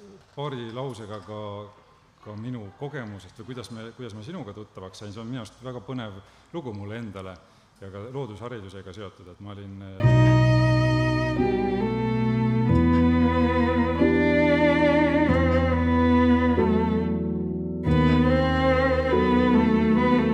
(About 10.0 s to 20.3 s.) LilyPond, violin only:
\new Staff \with { instrumentName = "Violin" } { \time 6/8 \key e \minor \tempo 4. = 46 dis''4. g'8 a'4 | b'4. d''4. | c''8 b'4 a'8 r4 | b'8 c''4 b'8 a'8 b'16 a'16 | }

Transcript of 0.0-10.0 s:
paari lausega ka, ka minu kogemusest või kuidas me, kuidas ma sinuga tuttavaks sain, see on minu arust väga põnev lugu mulle endale ja ka loodusharidusega seotud, et ma olin